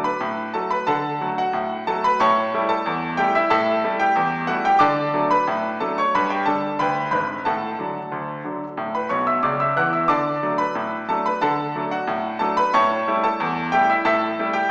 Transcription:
0.04 B4 B5
0.21 A2
0.54 F#3 A3 F#4 A4 A5
0.71 B4 B5
0.87 D3 A4 F#5 A5
1.21 F#3 A3 F#4
1.38 F#4 F#5
1.53 A2
1.87 F#3 A3 F#4 A4 A5
2.04 B4 B5
2.20 A2 C#5 A5 C#6
2.54 G3 A3 E4
2.69 A4 A5
2.86 E2
3.17 G3 A3 E4 G4 G5
3.35 E4 E5
3.50 A2 A4 E5 A5
3.84 G3 A3 E4
4.00 G4 G5
4.16 E2
4.47 G3 A3 E4 F#4 F#5
4.65 G4 G5
4.79 D3 D5 A5 D6
5.14 F#3 A3 D4
5.31 B4 B5
5.48 A2
5.80 F#3 A3 D4 A4 A5
5.98 C#5 C#6
6.15 G2 B4 B5
6.30 G4 G5
6.46 D3 G3 D4 A4 A5
6.79 D2 B4 G5 B5
7.11 G#1 G#2 B4 B5
7.45 A2 A4 F#5 A5
7.79 D3 F#3 D4
8.12 D2
8.44 D3 F#3 D4
8.77 A2
8.95 B4 B5
9.09 B1 B2 C#5 C#6
9.27 E5 E6
9.43 C#2 C#3 D5 D6
9.60 E5 E6
9.76 E2 E3 F#5 F#6
9.93 E5 E6
10.08 D3 D5 A5 D6
10.43 F#3 A3 D4
10.58 B4 B5
10.75 A2
11.08 F#3 A3 D4 A4 A5
11.26 B4 B5
11.41 D3 A4 F#5 A5
11.75 F#3 A3 D4
11.91 F#4 F#5
12.07 A2
12.39 F#3 A3 D4 A4 A5
12.57 B4 B5
12.74 A2 C#5 A5 C#6
13.07 G3 A3 E4
13.24 A4 A5
13.40 E2
13.72 G3 A3 E4 G4 G5
13.90 E4 E5
14.05 A2 A4 E5 A5
14.39 G3 A3 E4
14.53 G4 G5

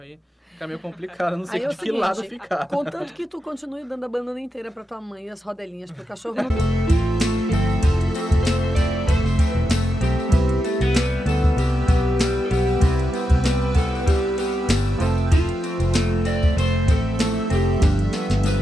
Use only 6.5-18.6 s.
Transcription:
Already playing: F3 A3 C4 A4 E5 E6
6.57 F1 A3 A4, ride, tambourine
6.87 A1 C4 F4, kick, ride, tambourine
7.20 A3, snare, ride, tambourine
7.49 G1 F3 A3 C4 E4 A4, ride
7.53 A4, tambourine
7.70 tambourine
7.83 F1 F3, kick, ride, tambourine
8.01 ride
8.14 C4, ride, tambourine
8.31 F1, kick, ride
8.43 A3 C5, ride, tambourine
8.47 snare
8.75 C4 D5, kick, ride, tambourine
9.07 F1 A3 C5, kick, ride, tambourine
9.23 F1, snare, tambourine
9.39 C4, kick, ride, tambourine
9.49 B4
9.55 E1
9.69 F1 A3, snare, ride, tambourine
10.01 B1 C4 G4, ride, tambourine
10.20 tambourine
10.29 C2 G3 B3 C4 E4 B4 G5, kick, ride
10.34 B4, tambourine
10.49 ride
10.64 A3, ride, tambourine
10.80 C2 B3, ride, tambourine
10.94 G3 B4, snare, ride, tambourine
11.25 D2 B3 A4, ride, tambourine
11.44 kick, tambourine
11.57 C2 G3 G4, ride, tambourine
11.88 B1 B3 G4, kick, ride, tambourine
12.19 G3, snare, ride, tambourine
12.45 A4
12.51 B1 B3 G4, ride, tambourine
12.69 tambourine
12.80 C2 C3 G3 B3 C4, kick, ride, tambourine
12.84 E4 B4
12.99 ride
13.13 B3, ride, tambourine
13.30 C2, kick, ride
13.44 G3 B4, snare, ride, tambourine
13.75 B3 A4, kick, ride, tambourine
13.95 tambourine
14.06 G3 G4, kick, ride, tambourine
14.38 B3 G4, ride, tambourine
14.68 G1 G3, snare, ride, tambourine
14.98 F1 F3 A3 C4 A4 E5, ride, tambourine
15.03 A4
15.18 tambourine
15.31 F3 F4, kick, ride, tambourine
15.49 ride
15.63 C4, ride, tambourine
15.80 F1, ride, tambourine
15.94 A3, snare, ride, tambourine
16.25 C4 D5, ride, tambourine
16.42 kick, tambourine
16.57 F1 A3 C5, ride, tambourine
16.88 A1 C4 A4, kick, ride, tambourine
17.18 F3 A3 C4 E4 A4, snare, ride, tambourine
17.50 F1 C4, ride, tambourine
17.54 G4
17.79 G1 G2 F3 G3 B3 D4 G4 B5 D6, kick, snare, ride
17.84 G4, tambourine
17.99 ride
18.13 B3, snare, ride, tambourine
18.30 G1, snare, ride
18.43 F3 B4, high tom, ride, tambourine

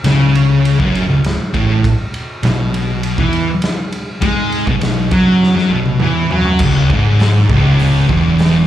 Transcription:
0.04 C#2 C#3, snare, ride
0.35 ride
0.65 ride
0.78 F#1 F#2, kick
0.95 ride
1.08 C#1 C#2
1.24 snare, ride
1.53 A1 A2, kick, ride
1.84 kick, ride
2.14 ride
2.43 B1 B2, snare, ride
2.74 ride
3.03 ride
3.18 E2 E3, kick
3.33 ride
3.62 snare, ride
3.92 ride
4.21 G#2 G#3, kick, ride
4.52 ride
4.67 B1 B2, kick
4.81 snare, ride
5.11 F#2 F#3, kick, ride
5.43 snare
5.56 F#2 F#3, snare
5.69 B1 B2
5.86 high tom
6.00 E2 E3, mid tom
6.29 F#2 F#3, floor tom
6.45 floor tom
6.59 C#1, kick, crash
6.63 C#2
6.90 G#1 G#2, kick
7.19 snare, open hi-hat
7.49 C#1 C#2, kick
7.79 open hi-hat
8.09 E1 E2, kick
8.39 snare, open hi-hat

